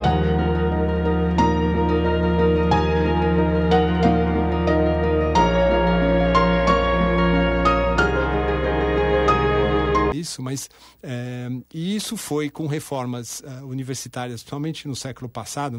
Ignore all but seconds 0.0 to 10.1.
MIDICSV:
0, 0, Header, 1, 7, 480
1, 0, Start_track
1, 0, Tempo, 665188
1, 35, Time_signature, 4, 2, 24, 8
1, 3875, Tempo, 653595
1, 7364, End_track
2, 0, Start_track
2, 0, Title_t, "Harp"
2, 0, Program_c, 0, 46
2, 0, Note_on_c, 0, 75, 65
2, 36, Note_on_c, 0, 63, 100
2, 277, Note_on_c, 0, 70, 69
2, 387, Note_off_c, 0, 63, 0
2, 396, Note_on_c, 0, 63, 91
2, 628, Note_off_c, 0, 70, 0
2, 637, Note_on_c, 0, 70, 72
2, 750, Note_off_c, 0, 63, 0
2, 758, Note_on_c, 0, 63, 93
2, 993, Note_off_c, 0, 63, 0
2, 1002, Note_on_c, 0, 63, 101
2, 1352, Note_off_c, 0, 63, 0
2, 1361, Note_on_c, 0, 63, 106
2, 1473, Note_off_c, 0, 70, 0
2, 1481, Note_on_c, 0, 70, 78
2, 1598, Note_off_c, 0, 70, 0
2, 1607, Note_on_c, 0, 70, 71
2, 1716, Note_off_c, 0, 63, 0
2, 1725, Note_on_c, 0, 63, 107
2, 1836, Note_off_c, 0, 75, 0
2, 1844, Note_on_c, 0, 75, 79
2, 1956, Note_off_c, 0, 63, 0
2, 1964, Note_on_c, 0, 63, 112
2, 2194, Note_off_c, 0, 70, 0
2, 2203, Note_on_c, 0, 70, 78
2, 2313, Note_off_c, 0, 63, 0
2, 2322, Note_on_c, 0, 63, 103
2, 2553, Note_off_c, 0, 70, 0
2, 2561, Note_on_c, 0, 70, 76
2, 2669, Note_off_c, 0, 63, 0
2, 2678, Note_on_c, 0, 63, 108
2, 2798, Note_on_c, 0, 65, 78
2, 2907, Note_off_c, 0, 63, 0
2, 2915, Note_on_c, 0, 63, 117
2, 3251, Note_off_c, 0, 63, 0
2, 3259, Note_on_c, 0, 63, 101
2, 3376, Note_off_c, 0, 70, 0
2, 3384, Note_on_c, 0, 70, 80
2, 3497, Note_off_c, 0, 70, 0
2, 3506, Note_on_c, 0, 70, 81
2, 3624, Note_off_c, 0, 63, 0
2, 3632, Note_on_c, 0, 63, 100
2, 3746, Note_off_c, 0, 75, 0
2, 3755, Note_on_c, 0, 75, 75
2, 3865, Note_off_c, 0, 70, 0
2, 3874, Note_on_c, 0, 70, 103
2, 3895, Note_off_c, 0, 75, 0
2, 3896, Note_off_c, 0, 63, 0
2, 3896, Note_off_c, 0, 65, 0
2, 4003, Note_on_c, 0, 73, 86
2, 4122, Note_on_c, 0, 77, 79
2, 4231, Note_off_c, 0, 70, 0
2, 4240, Note_on_c, 0, 70, 106
2, 4349, Note_off_c, 0, 73, 0
2, 4357, Note_on_c, 0, 73, 82
2, 4473, Note_off_c, 0, 77, 0
2, 4482, Note_on_c, 0, 77, 80
2, 4589, Note_off_c, 0, 70, 0
2, 4598, Note_on_c, 0, 70, 106
2, 4716, Note_off_c, 0, 73, 0
2, 4724, Note_on_c, 0, 73, 82
2, 4834, Note_off_c, 0, 70, 0
2, 4843, Note_on_c, 0, 70, 119
2, 5073, Note_off_c, 0, 73, 0
2, 5082, Note_on_c, 0, 73, 71
2, 5195, Note_off_c, 0, 70, 0
2, 5204, Note_on_c, 0, 70, 104
2, 5319, Note_off_c, 0, 77, 0
2, 5328, Note_on_c, 0, 77, 81
2, 5440, Note_off_c, 0, 77, 0
2, 5449, Note_on_c, 0, 77, 75
2, 5553, Note_off_c, 0, 70, 0
2, 5562, Note_on_c, 0, 70, 95
2, 5683, Note_on_c, 0, 82, 72
2, 5801, Note_on_c, 0, 68, 106
2, 5814, Note_off_c, 0, 73, 0
2, 5815, Note_off_c, 0, 70, 0
2, 5816, Note_off_c, 0, 82, 0
2, 5818, Note_off_c, 0, 77, 0
2, 5920, Note_on_c, 0, 72, 81
2, 6040, Note_on_c, 0, 75, 70
2, 6149, Note_off_c, 0, 68, 0
2, 6158, Note_on_c, 0, 68, 100
2, 6268, Note_off_c, 0, 72, 0
2, 6276, Note_on_c, 0, 72, 80
2, 6387, Note_off_c, 0, 75, 0
2, 6396, Note_on_c, 0, 75, 73
2, 6511, Note_off_c, 0, 68, 0
2, 6520, Note_on_c, 0, 68, 99
2, 6629, Note_off_c, 0, 72, 0
2, 6638, Note_on_c, 0, 72, 72
2, 6748, Note_off_c, 0, 68, 0
2, 6757, Note_on_c, 0, 68, 99
2, 6992, Note_off_c, 0, 72, 0
2, 7001, Note_on_c, 0, 72, 57
2, 7109, Note_off_c, 0, 68, 0
2, 7118, Note_on_c, 0, 68, 91
2, 7236, Note_off_c, 0, 75, 0
2, 7245, Note_on_c, 0, 75, 65
2, 7357, Note_off_c, 0, 75, 0
2, 7364, Note_off_c, 0, 68, 0
2, 7364, Note_off_c, 0, 72, 0
2, 7364, End_track
3, 0, Start_track
3, 0, Title_t, "Viola"
3, 0, Program_c, 1, 41
3, 30, Note_on_c, 1, 70, 79
3, 3871, Note_off_c, 1, 70, 0
3, 3877, Note_on_c, 1, 73, 93
3, 5787, Note_on_c, 1, 68, 89
3, 5798, Note_off_c, 1, 73, 0
3, 7364, Note_off_c, 1, 68, 0
3, 7364, End_track
4, 0, Start_track
4, 0, Title_t, "Felt piano"
4, 0, Program_c, 2, 0
4, 0, Control_c, 2, 64, 127
4, 26, Note_on_c, 2, 78, 108
4, 38, Note_on_c, 2, 39, 85
4, 47, Control_c, 2, 64, 0
4, 146, Control_c, 2, 64, 127
4, 280, Note_on_c, 2, 53, 62
4, 516, Note_on_c, 2, 63, 66
4, 664, Note_off_c, 2, 53, 0
4, 758, Note_on_c, 2, 70, 65
4, 904, Note_off_c, 2, 63, 0
4, 968, Note_off_c, 2, 78, 0
4, 973, Note_off_c, 2, 39, 0
4, 998, Note_on_c, 2, 82, 115
4, 999, Note_on_c, 2, 46, 67
4, 1144, Note_off_c, 2, 70, 0
4, 1244, Note_on_c, 2, 53, 65
4, 1383, Note_off_c, 2, 46, 0
4, 1475, Note_on_c, 2, 63, 70
4, 1624, Note_off_c, 2, 53, 0
4, 1720, Note_on_c, 2, 70, 67
4, 1861, Note_off_c, 2, 63, 0
4, 1930, Note_off_c, 2, 82, 0
4, 1958, Note_on_c, 2, 80, 112
4, 1961, Note_on_c, 2, 39, 84
4, 1974, Control_c, 2, 64, 0
4, 2105, Note_off_c, 2, 70, 0
4, 2110, Control_c, 2, 64, 127
4, 2200, Note_on_c, 2, 53, 62
4, 2439, Note_on_c, 2, 63, 77
4, 2581, Note_off_c, 2, 53, 0
4, 2646, Note_off_c, 2, 80, 0
4, 2677, Note_on_c, 2, 70, 71
4, 2679, Note_on_c, 2, 78, 116
4, 2817, Note_off_c, 2, 63, 0
4, 2882, Note_off_c, 2, 39, 0
4, 2895, Note_off_c, 2, 78, 0
4, 2905, Note_on_c, 2, 77, 111
4, 2916, Note_on_c, 2, 46, 75
4, 3051, Note_off_c, 2, 70, 0
4, 3142, Note_on_c, 2, 53, 71
4, 3288, Note_off_c, 2, 46, 0
4, 3349, Note_off_c, 2, 77, 0
4, 3371, Note_on_c, 2, 75, 109
4, 3381, Note_on_c, 2, 63, 75
4, 3526, Note_off_c, 2, 53, 0
4, 3628, Note_on_c, 2, 70, 72
4, 3776, Note_off_c, 2, 63, 0
4, 3840, Note_off_c, 2, 75, 0
4, 3862, Note_on_c, 2, 82, 124
4, 3874, Note_off_c, 2, 70, 0
4, 3875, Note_on_c, 2, 34, 89
4, 3888, Control_c, 2, 64, 0
4, 4008, Control_c, 2, 64, 127
4, 4111, Note_on_c, 2, 53, 64
4, 4349, Note_on_c, 2, 61, 76
4, 4498, Note_off_c, 2, 53, 0
4, 4561, Note_off_c, 2, 82, 0
4, 4592, Note_on_c, 2, 84, 117
4, 4597, Note_on_c, 2, 70, 67
4, 4736, Note_off_c, 2, 61, 0
4, 4808, Note_off_c, 2, 34, 0
4, 4817, Note_off_c, 2, 84, 0
4, 4831, Note_on_c, 2, 85, 125
4, 4833, Note_on_c, 2, 41, 77
4, 4981, Note_off_c, 2, 70, 0
4, 5074, Note_on_c, 2, 53, 69
4, 5219, Note_off_c, 2, 41, 0
4, 5312, Note_on_c, 2, 61, 71
4, 5458, Note_off_c, 2, 53, 0
4, 5522, Note_off_c, 2, 85, 0
4, 5551, Note_on_c, 2, 70, 72
4, 5551, Note_on_c, 2, 87, 114
4, 5695, Note_off_c, 2, 61, 0
4, 5774, Note_off_c, 2, 87, 0
4, 5791, Note_off_c, 2, 70, 0
4, 5791, Note_on_c, 2, 36, 87
4, 5793, Note_on_c, 2, 89, 125
4, 5806, Control_c, 2, 64, 0
4, 5919, Control_c, 2, 64, 127
4, 6038, Note_on_c, 2, 56, 59
4, 6270, Note_on_c, 2, 63, 69
4, 6415, Note_off_c, 2, 56, 0
4, 6506, Note_on_c, 2, 68, 63
4, 6651, Note_off_c, 2, 63, 0
4, 6718, Note_off_c, 2, 36, 0
4, 6719, Note_off_c, 2, 89, 0
4, 6746, Note_on_c, 2, 87, 115
4, 6748, Note_on_c, 2, 36, 72
4, 6893, Note_off_c, 2, 68, 0
4, 6996, Note_on_c, 2, 56, 64
4, 7204, Note_off_c, 2, 87, 0
4, 7236, Note_on_c, 2, 84, 98
4, 7237, Note_on_c, 2, 63, 66
4, 7364, Note_off_c, 2, 36, 0
4, 7364, Note_off_c, 2, 56, 0
4, 7364, Note_off_c, 2, 63, 0
4, 7364, Note_off_c, 2, 84, 0
4, 7364, End_track
5, 0, Start_track
5, 0, Title_t, "Ambient pad"
5, 0, Program_c, 3, 92
5, 26, Note_on_c, 3, 63, 82
5, 30, Note_on_c, 3, 53, 84
5, 30, Note_on_c, 3, 70, 82
5, 3840, Note_off_c, 3, 63, 0
5, 3859, Note_off_c, 3, 53, 0
5, 3864, Note_off_c, 3, 70, 0
5, 3865, Note_on_c, 3, 61, 84
5, 3867, Note_on_c, 3, 53, 86
5, 3873, Note_on_c, 3, 70, 86
5, 5760, Note_off_c, 3, 53, 0
5, 5785, Note_on_c, 3, 56, 80
5, 5785, Note_on_c, 3, 63, 75
5, 5788, Note_off_c, 3, 61, 0
5, 7364, Note_off_c, 3, 56, 0
5, 7364, Note_off_c, 3, 63, 0
5, 7364, Note_off_c, 3, 70, 0
5, 7364, End_track
6, 0, Start_track
6, 0, Title_t, "Cello"
6, 0, Program_c, 4, 42
6, 41, Note_on_c, 4, 53, 85
6, 3847, Note_off_c, 4, 53, 0
6, 3861, Note_on_c, 4, 53, 90
6, 5756, Note_off_c, 4, 53, 0
6, 5789, Note_on_c, 4, 51, 89
6, 7364, Note_off_c, 4, 51, 0
6, 7364, End_track
7, 0, Start_track
7, 0, Title_t, "Sub bass"
7, 0, Program_c, 5, 38
7, 31, Note_on_c, 5, 39, 81
7, 3874, Note_on_c, 5, 34, 85
7, 3885, Note_off_c, 5, 39, 0
7, 5792, Note_on_c, 5, 36, 78
7, 5803, Note_off_c, 5, 34, 0
7, 7364, Note_off_c, 5, 36, 0
7, 7364, End_track
0, 0, End_of_file